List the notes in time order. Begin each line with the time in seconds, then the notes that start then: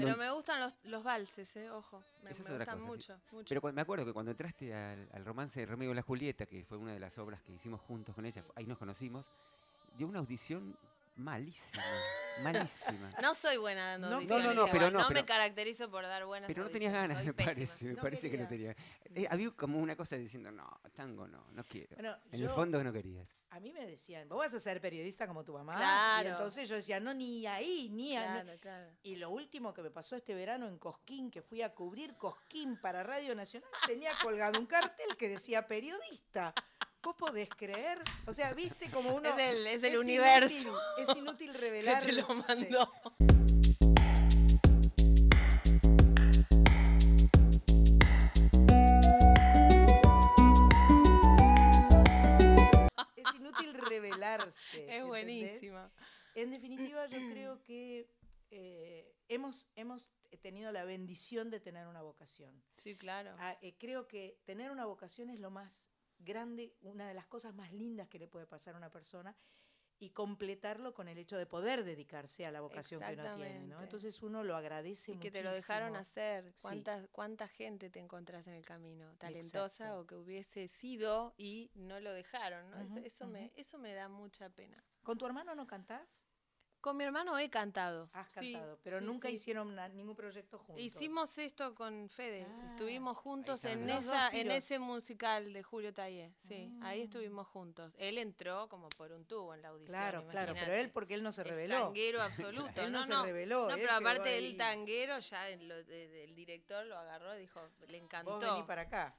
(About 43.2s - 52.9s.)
Already playing: A1
43.29 kick, shaker
43.48 shaker
43.64 shaker
43.81 A1, shaker
43.97 finger snap, kick, shaker
44.15 shaker
44.31 shaker
44.49 shaker
44.64 A1, kick, shaker
44.83 shaker
44.98 A1, shaker
45.16 shaker
45.32 finger snap, kick, shaker
45.50 shaker
45.65 A1, shaker
45.83 A1, shaker
45.99 kick, shaker
46.17 finger snap, shaker
46.33 shaker
46.51 A1, shaker
46.66 finger snap, kick, shaker
46.85 shaker
47.01 shaker
47.18 shaker
47.34 A1, kick, shaker
47.52 shaker
47.68 A1, shaker
47.86 shaker
48.01 finger snap, kick, shaker
48.20 shaker
48.35 A1, shaker
48.53 B1, shaker
48.69 B3 F#5, kick, shaker
48.87 shaker
49.03 F5, shaker
49.15 F#5
49.20 B1, udu, shaker
49.36 finger snap, kick, shaker
49.54 D4, shaker
49.70 F#4, shaker
49.88 B4, shaker
50.03 B1 D5 B5, kick, udu, shaker
50.22 shaker
50.38 B1 B3, shaker
50.55 shaker
50.71 B5, finger snap, kick, shaker
50.89 D4, shaker
51.05 B1 F#4, shaker
51.23 B1 A5, shaker
51.38 B3 G#5, kick, shaker
51.57 finger snap, shaker
51.73 shaker
51.90 B1 E5, udu, shaker
52.06 F#5, finger snap, kick, shaker
52.24 D4, shaker
52.39 F#4, shaker
52.57 B4, shaker
52.73 B1 D5, kick, shaker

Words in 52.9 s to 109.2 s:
Es inútil revelarse. Es buenísima. En definitiva, yo creo que eh, hemos, hemos tenido la bendición de tener una vocación. Sí, claro. Ah, eh, creo que tener una vocación es lo más grande, una de las cosas más lindas que le puede pasar a una persona y completarlo con el hecho de poder dedicarse a la vocación que uno tiene. ¿no? Entonces uno lo agradece Y muchísimo. que te lo dejaron hacer. Sí. ¿Cuánta, ¿Cuánta gente te encontrás en el camino? Talentosa Exacto. o que hubiese sido y no lo dejaron. ¿no? Eso- Ujú, eso, me, ujú. eso me da mucha pena. ¿Con tu hermano no cantás? Con mi hermano he cantado. Has sí, cantado, pero sí, nunca sí. hicieron na- ningún proyecto juntos. Hicimos esto con Fede. Ah, estuvimos juntos en esa, ese musical de Julio Tayé. Sí, Ah. ahí estuvimos juntos. Él entró como por un tubo en la audición. Claro, claro, pero él porque él no se Es reveló. tanguero absoluto. Él no no, se no. reveló, No, pero aparte del tanguero, ya en lo de- de- el director lo agarró y dijo, le encantó. Vos vení para acá.